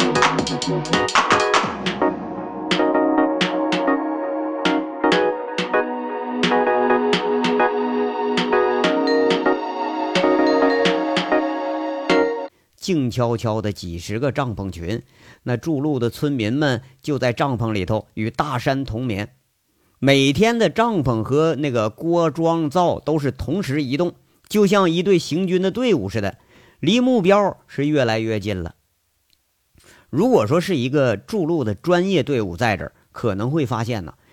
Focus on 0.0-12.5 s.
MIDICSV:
0, 0, Header, 1, 8, 480
1, 0, Start_track
1, 0, Key_signature, -6, "minor"
1, 0, Tempo, 465116
1, 1682, Time_signature, 4, 2, 24, 8
1, 12888, End_track
2, 0, Start_track
2, 0, Title_t, "Vibraphone"
2, 0, Program_c, 0, 11
2, 9362, Note_on_c, 0, 70, 84
2, 9571, Note_off_c, 0, 70, 0
2, 10478, Note_on_c, 0, 73, 83
2, 10659, Note_off_c, 0, 73, 0
2, 10801, Note_on_c, 0, 70, 80
2, 10966, Note_off_c, 0, 70, 0
2, 11043, Note_on_c, 0, 70, 86
2, 11251, Note_off_c, 0, 70, 0
2, 12483, Note_on_c, 0, 70, 80
2, 12691, Note_off_c, 0, 70, 0
2, 12888, End_track
3, 0, Start_track
3, 0, Title_t, "Synth stab"
3, 0, Program_c, 1, 62
3, 159, Note_on_c, 1, 66, 90
3, 159, Note_on_c, 1, 68, 83
3, 159, Note_on_c, 1, 71, 83
3, 159, Note_on_c, 1, 75, 82
3, 159, Note_on_c, 1, 80, 100
3, 225, Note_off_c, 1, 66, 0
3, 225, Note_off_c, 1, 68, 0
3, 225, Note_off_c, 1, 71, 0
3, 226, Note_off_c, 1, 75, 0
3, 226, Note_off_c, 1, 80, 0
3, 962, Note_on_c, 1, 66, 96
3, 962, Note_on_c, 1, 68, 84
3, 962, Note_on_c, 1, 71, 88
3, 962, Note_on_c, 1, 75, 89
3, 962, Note_on_c, 1, 82, 107
3, 1088, Note_off_c, 1, 66, 0
3, 1088, Note_off_c, 1, 68, 0
3, 1088, Note_off_c, 1, 71, 0
3, 1088, Note_off_c, 1, 75, 0
3, 1088, Note_off_c, 1, 82, 0
3, 1359, Note_on_c, 1, 66, 99
3, 1359, Note_on_c, 1, 68, 88
3, 1359, Note_on_c, 1, 71, 88
3, 1359, Note_on_c, 1, 75, 87
3, 1359, Note_on_c, 1, 80, 108
3, 1422, Note_off_c, 1, 66, 0
3, 1422, Note_off_c, 1, 68, 0
3, 1422, Note_off_c, 1, 71, 0
3, 1422, Note_off_c, 1, 75, 0
3, 1422, Note_off_c, 1, 80, 0
3, 1442, Note_on_c, 1, 66, 91
3, 1442, Note_on_c, 1, 68, 82
3, 1442, Note_on_c, 1, 71, 82
3, 1442, Note_on_c, 1, 75, 84
3, 1442, Note_on_c, 1, 80, 101
3, 1622, Note_off_c, 1, 66, 0
3, 1622, Note_off_c, 1, 68, 0
3, 1622, Note_off_c, 1, 75, 0
3, 1623, Note_off_c, 1, 71, 0
3, 1623, Note_off_c, 1, 80, 0
3, 2079, Note_on_c, 1, 61, 89
3, 2079, Note_on_c, 1, 63, 84
3, 2079, Note_on_c, 1, 66, 83
3, 2079, Note_on_c, 1, 70, 84
3, 2079, Note_on_c, 1, 75, 100
3, 2145, Note_off_c, 1, 61, 0
3, 2145, Note_off_c, 1, 66, 0
3, 2146, Note_off_c, 1, 63, 0
3, 2146, Note_off_c, 1, 70, 0
3, 2146, Note_off_c, 1, 75, 0
3, 2882, Note_on_c, 1, 61, 84
3, 2882, Note_on_c, 1, 63, 75
3, 2882, Note_on_c, 1, 66, 77
3, 2882, Note_on_c, 1, 70, 79
3, 2882, Note_on_c, 1, 75, 89
3, 3001, Note_off_c, 1, 61, 0
3, 3001, Note_off_c, 1, 63, 0
3, 3001, Note_off_c, 1, 66, 0
3, 3001, Note_off_c, 1, 70, 0
3, 3001, Note_off_c, 1, 75, 0
3, 3039, Note_on_c, 1, 61, 72
3, 3039, Note_on_c, 1, 63, 65
3, 3039, Note_on_c, 1, 66, 66
3, 3039, Note_on_c, 1, 70, 65
3, 3039, Note_on_c, 1, 75, 83
3, 3241, Note_off_c, 1, 61, 0
3, 3241, Note_off_c, 1, 63, 0
3, 3241, Note_off_c, 1, 66, 0
3, 3241, Note_off_c, 1, 70, 0
3, 3241, Note_off_c, 1, 75, 0
3, 3278, Note_on_c, 1, 61, 85
3, 3278, Note_on_c, 1, 63, 81
3, 3278, Note_on_c, 1, 66, 83
3, 3278, Note_on_c, 1, 70, 83
3, 3278, Note_on_c, 1, 75, 101
3, 3345, Note_off_c, 1, 61, 0
3, 3345, Note_off_c, 1, 63, 0
3, 3345, Note_off_c, 1, 66, 0
3, 3345, Note_off_c, 1, 70, 0
3, 3345, Note_off_c, 1, 75, 0
3, 3998, Note_on_c, 1, 61, 85
3, 3998, Note_on_c, 1, 63, 77
3, 3998, Note_on_c, 1, 66, 76
3, 3998, Note_on_c, 1, 70, 75
3, 3998, Note_on_c, 1, 75, 94
3, 4065, Note_off_c, 1, 61, 0
3, 4065, Note_off_c, 1, 63, 0
3, 4065, Note_off_c, 1, 66, 0
3, 4065, Note_off_c, 1, 70, 0
3, 4065, Note_off_c, 1, 75, 0
3, 4801, Note_on_c, 1, 61, 93
3, 4801, Note_on_c, 1, 63, 80
3, 4801, Note_on_c, 1, 66, 78
3, 4801, Note_on_c, 1, 70, 85
3, 4801, Note_on_c, 1, 77, 99
3, 4927, Note_off_c, 1, 61, 0
3, 4927, Note_off_c, 1, 63, 0
3, 4927, Note_off_c, 1, 66, 0
3, 4927, Note_off_c, 1, 70, 0
3, 4927, Note_off_c, 1, 77, 0
3, 5198, Note_on_c, 1, 61, 92
3, 5198, Note_on_c, 1, 63, 83
3, 5198, Note_on_c, 1, 66, 82
3, 5198, Note_on_c, 1, 70, 86
3, 5198, Note_on_c, 1, 75, 107
3, 5261, Note_off_c, 1, 61, 0
3, 5261, Note_off_c, 1, 63, 0
3, 5261, Note_off_c, 1, 70, 0
3, 5261, Note_off_c, 1, 75, 0
3, 5262, Note_off_c, 1, 66, 0
3, 5281, Note_on_c, 1, 66, 85
3, 5281, Note_on_c, 1, 68, 77
3, 5281, Note_on_c, 1, 71, 80
3, 5281, Note_on_c, 1, 75, 82
3, 5281, Note_on_c, 1, 80, 94
3, 5462, Note_off_c, 1, 66, 0
3, 5462, Note_off_c, 1, 68, 0
3, 5462, Note_off_c, 1, 71, 0
3, 5462, Note_off_c, 1, 75, 0
3, 5462, Note_off_c, 1, 80, 0
3, 5918, Note_on_c, 1, 66, 96
3, 5918, Note_on_c, 1, 68, 83
3, 5918, Note_on_c, 1, 71, 82
3, 5918, Note_on_c, 1, 75, 85
3, 5918, Note_on_c, 1, 80, 104
3, 5985, Note_off_c, 1, 66, 0
3, 5985, Note_off_c, 1, 68, 0
3, 5985, Note_off_c, 1, 71, 0
3, 5985, Note_off_c, 1, 75, 0
3, 5985, Note_off_c, 1, 80, 0
3, 6721, Note_on_c, 1, 68, 77
3, 6721, Note_on_c, 1, 71, 76
3, 6721, Note_on_c, 1, 80, 95
3, 6722, Note_on_c, 1, 66, 84
3, 6722, Note_on_c, 1, 75, 80
3, 6841, Note_off_c, 1, 66, 0
3, 6841, Note_off_c, 1, 68, 0
3, 6841, Note_off_c, 1, 71, 0
3, 6841, Note_off_c, 1, 75, 0
3, 6841, Note_off_c, 1, 80, 0
3, 6879, Note_on_c, 1, 66, 72
3, 6879, Note_on_c, 1, 68, 65
3, 6879, Note_on_c, 1, 71, 65
3, 6879, Note_on_c, 1, 75, 67
3, 6879, Note_on_c, 1, 80, 80
3, 7081, Note_off_c, 1, 66, 0
3, 7081, Note_off_c, 1, 68, 0
3, 7081, Note_off_c, 1, 71, 0
3, 7081, Note_off_c, 1, 75, 0
3, 7081, Note_off_c, 1, 80, 0
3, 7119, Note_on_c, 1, 66, 87
3, 7119, Note_on_c, 1, 68, 83
3, 7119, Note_on_c, 1, 71, 80
3, 7119, Note_on_c, 1, 75, 82
3, 7119, Note_on_c, 1, 80, 99
3, 7185, Note_off_c, 1, 66, 0
3, 7185, Note_off_c, 1, 68, 0
3, 7185, Note_off_c, 1, 71, 0
3, 7185, Note_off_c, 1, 75, 0
3, 7186, Note_off_c, 1, 80, 0
3, 7838, Note_on_c, 1, 66, 82
3, 7838, Note_on_c, 1, 68, 78
3, 7838, Note_on_c, 1, 71, 78
3, 7838, Note_on_c, 1, 80, 97
3, 7839, Note_on_c, 1, 75, 78
3, 7905, Note_off_c, 1, 66, 0
3, 7905, Note_off_c, 1, 68, 0
3, 7905, Note_off_c, 1, 71, 0
3, 7905, Note_off_c, 1, 75, 0
3, 7905, Note_off_c, 1, 80, 0
3, 8798, Note_on_c, 1, 66, 76
3, 8798, Note_on_c, 1, 71, 67
3, 8798, Note_on_c, 1, 75, 67
3, 8799, Note_on_c, 1, 68, 68
3, 8799, Note_on_c, 1, 80, 76
3, 9102, Note_off_c, 1, 66, 0
3, 9102, Note_off_c, 1, 68, 0
3, 9102, Note_off_c, 1, 71, 0
3, 9102, Note_off_c, 1, 75, 0
3, 9102, Note_off_c, 1, 80, 0
3, 9122, Note_on_c, 1, 61, 90
3, 9122, Note_on_c, 1, 63, 87
3, 9122, Note_on_c, 1, 66, 84
3, 9122, Note_on_c, 1, 70, 88
3, 9122, Note_on_c, 1, 75, 100
3, 9721, Note_off_c, 1, 61, 0
3, 9721, Note_off_c, 1, 63, 0
3, 9721, Note_off_c, 1, 66, 0
3, 9721, Note_off_c, 1, 70, 0
3, 9721, Note_off_c, 1, 75, 0
3, 9759, Note_on_c, 1, 61, 95
3, 9759, Note_on_c, 1, 63, 83
3, 9759, Note_on_c, 1, 66, 86
3, 9759, Note_on_c, 1, 70, 84
3, 9759, Note_on_c, 1, 75, 100
3, 9826, Note_off_c, 1, 61, 0
3, 9826, Note_off_c, 1, 63, 0
3, 9826, Note_off_c, 1, 66, 0
3, 9826, Note_off_c, 1, 70, 0
3, 9826, Note_off_c, 1, 75, 0
3, 10562, Note_on_c, 1, 61, 82
3, 10562, Note_on_c, 1, 63, 81
3, 10562, Note_on_c, 1, 66, 82
3, 10562, Note_on_c, 1, 70, 81
3, 10562, Note_on_c, 1, 75, 95
3, 10681, Note_off_c, 1, 61, 0
3, 10681, Note_off_c, 1, 63, 0
3, 10681, Note_off_c, 1, 66, 0
3, 10681, Note_off_c, 1, 70, 0
3, 10681, Note_off_c, 1, 75, 0
3, 10719, Note_on_c, 1, 61, 75
3, 10719, Note_on_c, 1, 63, 66
3, 10719, Note_on_c, 1, 66, 69
3, 10719, Note_on_c, 1, 70, 64
3, 10719, Note_on_c, 1, 75, 81
3, 10921, Note_off_c, 1, 61, 0
3, 10921, Note_off_c, 1, 63, 0
3, 10921, Note_off_c, 1, 66, 0
3, 10921, Note_off_c, 1, 70, 0
3, 10921, Note_off_c, 1, 75, 0
3, 10958, Note_on_c, 1, 61, 89
3, 10958, Note_on_c, 1, 63, 83
3, 10958, Note_on_c, 1, 66, 86
3, 10958, Note_on_c, 1, 70, 83
3, 10959, Note_on_c, 1, 75, 104
3, 11025, Note_off_c, 1, 61, 0
3, 11025, Note_off_c, 1, 63, 0
3, 11025, Note_off_c, 1, 66, 0
3, 11025, Note_off_c, 1, 70, 0
3, 11025, Note_off_c, 1, 75, 0
3, 11679, Note_on_c, 1, 61, 84
3, 11679, Note_on_c, 1, 63, 76
3, 11679, Note_on_c, 1, 66, 77
3, 11679, Note_on_c, 1, 70, 75
3, 11679, Note_on_c, 1, 75, 95
3, 11745, Note_off_c, 1, 61, 0
3, 11745, Note_off_c, 1, 63, 0
3, 11745, Note_off_c, 1, 66, 0
3, 11745, Note_off_c, 1, 70, 0
3, 11745, Note_off_c, 1, 75, 0
3, 12482, Note_on_c, 1, 61, 88
3, 12482, Note_on_c, 1, 63, 82
3, 12482, Note_on_c, 1, 66, 84
3, 12482, Note_on_c, 1, 70, 83
3, 12482, Note_on_c, 1, 77, 101
3, 12608, Note_off_c, 1, 61, 0
3, 12608, Note_off_c, 1, 63, 0
3, 12608, Note_off_c, 1, 66, 0
3, 12608, Note_off_c, 1, 70, 0
3, 12608, Note_off_c, 1, 77, 0
3, 12888, End_track
4, 0, Start_track
4, 0, Title_t, "Analog synth pad"
4, 0, Program_c, 2, 89
4, 1683, Note_on_c, 2, 63, 71
4, 2096, Note_on_c, 2, 73, 85
4, 5282, Note_on_c, 2, 59, 84
4, 5827, Note_on_c, 2, 68, 77
4, 6500, Note_off_c, 2, 73, 0
4, 6650, Note_off_c, 2, 63, 0
4, 9362, Note_off_c, 2, 59, 0
4, 9363, Note_on_c, 2, 63, 70
4, 9525, Note_on_c, 2, 73, 94
4, 10516, Note_off_c, 2, 68, 0
4, 12888, Note_off_c, 2, 63, 0
4, 12888, Note_off_c, 2, 73, 0
4, 12888, End_track
5, 0, Start_track
5, 0, Title_t, "Violin section"
5, 0, Program_c, 3, 48
5, 0, Note_on_c, 3, 59, 81
5, 0, Note_on_c, 3, 63, 75
5, 0, Note_on_c, 3, 66, 75
5, 0, Note_on_c, 3, 70, 88
5, 1640, Note_off_c, 3, 66, 0
5, 1640, Note_off_c, 3, 70, 0
5, 1641, Note_off_c, 3, 59, 0
5, 1641, Note_off_c, 3, 63, 0
5, 1682, Note_on_c, 3, 61, 72
5, 1682, Note_on_c, 3, 65, 67
5, 1682, Note_on_c, 3, 66, 67
5, 1682, Note_on_c, 3, 70, 82
5, 5246, Note_off_c, 3, 61, 0
5, 5246, Note_off_c, 3, 65, 0
5, 5246, Note_off_c, 3, 66, 0
5, 5246, Note_off_c, 3, 70, 0
5, 5281, Note_on_c, 3, 59, 75
5, 5281, Note_on_c, 3, 63, 63
5, 5281, Note_on_c, 3, 66, 65
5, 5282, Note_on_c, 3, 82, 77
5, 9321, Note_off_c, 3, 59, 0
5, 9321, Note_off_c, 3, 63, 0
5, 9362, Note_on_c, 3, 61, 72
5, 9363, Note_on_c, 3, 77, 67
5, 12888, Note_off_c, 3, 61, 0
5, 12888, Note_off_c, 3, 66, 0
5, 12888, Note_off_c, 3, 77, 0
5, 12888, Note_off_c, 3, 82, 0
5, 12888, End_track
6, 0, Start_track
6, 0, Title_t, "Wobble bass"
6, 0, Program_c, 4, 39
6, 0, Note_on_c, 4, 32, 98
6, 442, Note_off_c, 4, 32, 0
6, 482, Note_on_c, 4, 32, 83
6, 593, Note_off_c, 4, 32, 0
6, 639, Note_on_c, 4, 32, 103
6, 962, Note_on_c, 4, 44, 98
6, 977, Note_off_c, 4, 32, 0
6, 1073, Note_off_c, 4, 44, 0
6, 1359, Note_on_c, 4, 44, 94
6, 1417, Note_off_c, 4, 44, 0
6, 12888, End_track
7, 0, Start_track
7, 0, Title_t, "Impact"
7, 0, Program_c, 5, 103
7, 1682, Note_on_c, 5, 60, 66
7, 3602, Note_off_c, 5, 60, 0
7, 12888, End_track
8, 0, Start_track
8, 0, Title_t, "Drums"
8, 1, Note_on_c, 9, 38, 51
8, 1, Note_on_c, 9, 46, 103
8, 105, Note_off_c, 9, 38, 0
8, 105, Note_off_c, 9, 46, 0
8, 158, Note_on_c, 9, 36, 58
8, 158, Note_on_c, 9, 42, 66
8, 242, Note_on_c, 9, 39, 107
8, 261, Note_off_c, 9, 42, 0
8, 262, Note_off_c, 9, 36, 0
8, 345, Note_off_c, 9, 39, 0
8, 398, Note_on_c, 9, 36, 101
8, 399, Note_on_c, 9, 42, 38
8, 482, Note_on_c, 9, 46, 96
8, 502, Note_off_c, 9, 36, 0
8, 502, Note_off_c, 9, 42, 0
8, 585, Note_off_c, 9, 46, 0
8, 639, Note_on_c, 9, 42, 71
8, 742, Note_off_c, 9, 42, 0
8, 879, Note_on_c, 9, 42, 38
8, 962, Note_on_c, 9, 36, 104
8, 962, Note_on_c, 9, 38, 54
8, 962, Note_on_c, 9, 46, 111
8, 982, Note_off_c, 9, 42, 0
8, 1065, Note_off_c, 9, 36, 0
8, 1065, Note_off_c, 9, 38, 0
8, 1065, Note_off_c, 9, 46, 0
8, 1119, Note_on_c, 9, 42, 67
8, 1202, Note_on_c, 9, 39, 113
8, 1222, Note_off_c, 9, 42, 0
8, 1305, Note_off_c, 9, 39, 0
8, 1359, Note_on_c, 9, 36, 59
8, 1359, Note_on_c, 9, 39, 76
8, 1359, Note_on_c, 9, 42, 55
8, 1441, Note_on_c, 9, 46, 96
8, 1462, Note_off_c, 9, 36, 0
8, 1462, Note_off_c, 9, 39, 0
8, 1462, Note_off_c, 9, 42, 0
8, 1545, Note_off_c, 9, 46, 0
8, 1599, Note_on_c, 9, 39, 99
8, 1599, Note_on_c, 9, 42, 65
8, 1702, Note_off_c, 9, 39, 0
8, 1702, Note_off_c, 9, 42, 0
8, 1921, Note_on_c, 9, 38, 46
8, 2024, Note_off_c, 9, 38, 0
8, 2798, Note_on_c, 9, 38, 63
8, 2901, Note_off_c, 9, 38, 0
8, 3518, Note_on_c, 9, 38, 62
8, 3622, Note_off_c, 9, 38, 0
8, 3841, Note_on_c, 9, 38, 47
8, 3945, Note_off_c, 9, 38, 0
8, 4802, Note_on_c, 9, 38, 52
8, 4905, Note_off_c, 9, 38, 0
8, 5282, Note_on_c, 9, 38, 61
8, 5385, Note_off_c, 9, 38, 0
8, 5761, Note_on_c, 9, 38, 46
8, 5864, Note_off_c, 9, 38, 0
8, 6638, Note_on_c, 9, 38, 62
8, 6741, Note_off_c, 9, 38, 0
8, 7358, Note_on_c, 9, 38, 58
8, 7461, Note_off_c, 9, 38, 0
8, 7681, Note_on_c, 9, 38, 43
8, 7784, Note_off_c, 9, 38, 0
8, 8642, Note_on_c, 9, 38, 45
8, 8745, Note_off_c, 9, 38, 0
8, 9121, Note_on_c, 9, 38, 60
8, 9225, Note_off_c, 9, 38, 0
8, 9602, Note_on_c, 9, 38, 43
8, 9705, Note_off_c, 9, 38, 0
8, 10478, Note_on_c, 9, 38, 58
8, 10581, Note_off_c, 9, 38, 0
8, 11199, Note_on_c, 9, 38, 55
8, 11302, Note_off_c, 9, 38, 0
8, 11523, Note_on_c, 9, 38, 45
8, 11626, Note_off_c, 9, 38, 0
8, 12482, Note_on_c, 9, 38, 46
8, 12586, Note_off_c, 9, 38, 0
8, 12888, End_track
0, 0, End_of_file